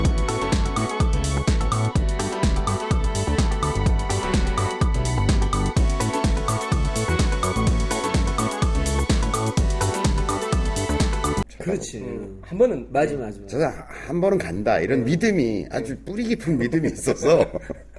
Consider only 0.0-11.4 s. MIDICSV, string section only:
0, 0, Header, 1, 2, 480
1, 0, Start_track
1, 0, Tempo, 476190
1, 52, Time_signature, 4, 2, 24, 8
1, 11517, End_track
2, 0, Start_track
2, 0, Title_t, "String section"
2, 0, Program_c, 0, 48
2, 0, Note_on_c, 0, 71, 84
2, 0, Note_on_c, 0, 78, 76
2, 0, Note_on_c, 0, 85, 92
2, 1932, Note_off_c, 0, 78, 0
2, 1933, Note_off_c, 0, 71, 0
2, 1933, Note_off_c, 0, 85, 0
2, 1973, Note_on_c, 0, 83, 94
2, 1974, Note_on_c, 0, 69, 84
2, 1974, Note_on_c, 0, 78, 77
2, 5774, Note_off_c, 0, 69, 0
2, 5774, Note_off_c, 0, 83, 0
2, 5809, Note_on_c, 0, 71, 84
2, 5811, Note_on_c, 0, 85, 90
2, 9612, Note_off_c, 0, 71, 0
2, 9613, Note_off_c, 0, 78, 0
2, 9613, Note_off_c, 0, 85, 0
2, 9652, Note_on_c, 0, 78, 78
2, 9653, Note_on_c, 0, 69, 84
2, 9653, Note_on_c, 0, 83, 91
2, 11517, Note_off_c, 0, 69, 0
2, 11517, Note_off_c, 0, 78, 0
2, 11517, Note_off_c, 0, 83, 0
2, 11517, End_track
0, 0, End_of_file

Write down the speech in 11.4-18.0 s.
그렇지. 음, 한 번은. 맞아, 맞아. 맞아. 저 사람 한 번은 간다 이런 믿음이 아주 뿌리 깊은 믿음이 있어서